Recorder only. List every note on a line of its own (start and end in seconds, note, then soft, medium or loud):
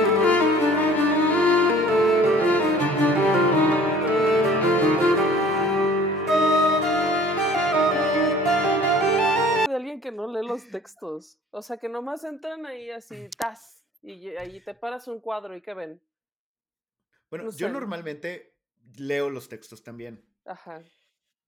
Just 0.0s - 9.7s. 0.05 0.11 G4 medium
0.05 0.17 A4 medium
0.16 0.25 G4 medium
0.24 0.43 F4 loud
0.42 0.60 D#4 medium
0.60 0.80 D4 medium
0.78 0.96 D#4 loud
0.97 1.17 D4 medium
1.16 1.35 D#4 medium
1.34 1.71 F4 medium
1.70 1.90 A#4 loud
1.88 2.24 A4 loud
2.25 2.42 G4 medium
2.43 2.60 F4 medium
2.61 2.78 D#4 medium
2.79 2.85 D4 medium
2.98 3.19 D4 medium
3.17 3.36 G4 medium
3.34 3.53 F4 medium
3.54 3.80 D#4 medium
4.01 4.09 A#4 medium
4.07 4.43 A4 loud
4.44 4.61 G4 medium
4.62 4.79 F4 medium
4.81 4.98 D#4 medium
4.99 5.15 F4 medium
5.16 6.04 G4 medium
6.27 6.78 D#5 medium
6.82 7.33 F5 medium
7.37 7.56 G5 medium
7.54 7.74 F5 medium
7.72 7.93 D#5 medium
7.91 8.32 D5 medium
8.45 8.79 F5 medium
8.83 9.02 F5 medium
9.01 9.20 G5 loud
9.19 9.38 A5 loud
9.36 9.57 A#5 loud
9.56 9.66 A5 loud